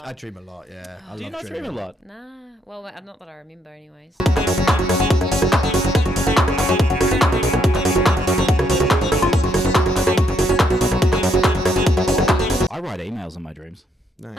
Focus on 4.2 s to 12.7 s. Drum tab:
HH |xxoxxxoxxxoxxxox|xxoxxxoxxxoxxxox|xxoxxxoxxxoxxxox|xxoxxxoxxxoxxxo-|
CP |-x--x-------x---|----x-x-----x---|-x--x-------x---|----x-x-----x---|
SD |-r--r-r--r-r--r-|r--r-r--r-r--r-r|--r-r--r-r--r-r-|r-r--r-r--r-r--r|
BD |o---o---o---o---|o---o---o---o---|o---o---o---o---|o---o---o---o---|

HH |xxoxxxoxxxoxxxox|
CP |-x--x-------x---|
SD |-r--r-r--r-r--r-|
BD |o---o---o---o---|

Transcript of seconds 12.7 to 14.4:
I write emails in my dreams. Nice.